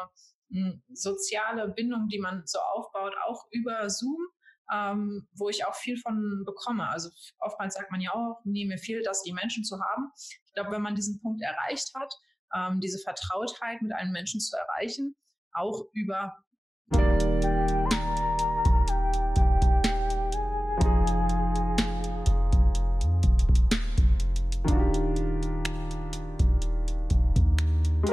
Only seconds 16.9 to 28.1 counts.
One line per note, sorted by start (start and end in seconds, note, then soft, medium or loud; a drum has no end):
16.90 18.61 D#1 loud
16.90 20.75 D#3 medium
16.90 20.77 A#3 medium
16.90 kick loud
16.90 closed hi-hat medium
16.96 20.78 G3 medium
16.96 20.79 D5 medium
17.20 closed hi-hat medium
17.42 17.87 G5 loud
17.42 closed hi-hat soft
17.68 closed hi-hat soft
17.85 17.93 C6 medium
17.91 18.90 A#5 loud
17.91 snare loud
17.91 closed hi-hat medium
18.17 closed hi-hat medium
18.39 closed hi-hat medium
18.65 19.33 D#1 loud
18.65 kick loud
18.65 closed hi-hat soft
18.88 19.36 G5 loud
18.88 closed hi-hat medium
19.14 closed hi-hat medium
19.36 20.35 D#1 loud
19.36 20.35 G5 loud
19.36 kick medium
19.36 closed hi-hat medium
19.62 kick medium
19.62 closed hi-hat medium
19.84 snare loud
19.84 closed hi-hat medium
20.10 closed hi-hat medium
20.32 20.79 F1 loud
20.32 23.23 G#5 loud
20.32 closed hi-hat medium
20.77 22.22 F1 loud
20.77 24.62 F3 medium
20.77 24.64 D#4 medium
20.77 kick loud
20.77 closed hi-hat medium
20.83 24.65 F4 medium
20.83 24.66 G#4 medium
21.07 closed hi-hat medium
21.29 closed hi-hat medium
21.56 closed hi-hat soft
21.78 snare loud
21.78 closed hi-hat medium
22.04 closed hi-hat medium
22.26 22.52 F1 loud
22.26 closed hi-hat medium
22.52 23.03 F1 loud
22.52 kick loud
22.52 closed hi-hat soft
22.75 closed hi-hat medium
23.01 23.22 F2 loud
23.01 closed hi-hat medium
23.23 23.95 D#1 loud
23.23 kick medium
23.23 closed hi-hat medium
23.39 closed hi-hat medium
23.49 kick medium
23.55 closed hi-hat medium
23.71 snare loud
23.71 closed hi-hat medium
23.97 24.65 F1 loud
23.97 kick loud
23.97 closed hi-hat medium
24.20 closed hi-hat soft
24.20 open hi-hat medium
24.36 closed hi-hat medium
24.52 closed hi-hat medium
24.64 26.36 D#1 loud
24.64 28.01 D#3 medium
24.64 28.02 D4 medium
24.64 kick loud
24.64 closed hi-hat medium
24.70 28.04 F4 medium
24.70 24.77 F#4 medium
24.79 28.04 G4 medium
24.94 closed hi-hat medium
25.16 closed hi-hat soft
25.43 closed hi-hat soft
25.65 finger snap loud
25.65 closed hi-hat medium
25.91 closed hi-hat soft
26.13 closed hi-hat medium
26.39 27.07 D#1 loud
26.39 kick loud
26.39 closed hi-hat soft
26.62 closed hi-hat medium
26.88 closed hi-hat medium
27.10 27.35 D#1 loud
27.10 kick medium
27.10 closed hi-hat soft
27.36 28.04 D#2 loud
27.36 kick medium
27.36 closed hi-hat soft
27.58 finger snap loud
27.58 closed hi-hat medium
27.85 closed hi-hat soft
28.03 28.13 G#3 medium
28.03 28.13 G4 medium
28.03 closed hi-hat medium
28.09 28.13 A#4 medium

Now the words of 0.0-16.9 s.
äh, soziale Bindung, die man so aufbaut, auch über Zoom. Ähm, wo ich auch viel von bekomme. Also oftmals sagt man ja auch, nee, mir fehlt das, die Menschen zu haben. Ich glaube, wenn man diesen Punkt erreicht hat, ähm, diese Vertrautheit mit einem Menschen zu erreichen, auch über